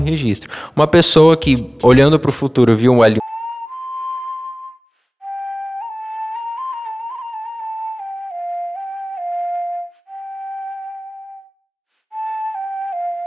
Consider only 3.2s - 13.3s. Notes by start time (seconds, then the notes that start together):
3.28 A#5
3.69 C6
5.22 G5
5.82 A#5
5.89 A5
6.35 A#5
6.58 C6
6.73 A#5
6.86 A5
7.00 A#5
7.11 C6
7.15 A#5 C6
7.22 A#5
7.33 A5
7.46 A#5
7.60 A5
7.99 G5
8.31 F5
8.76 G5
9.17 F5
10.07 G5
12.12 A5
12.55 G5
12.93 F5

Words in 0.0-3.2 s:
registro. Uma pessoa que, olhando para o futuro, viu ali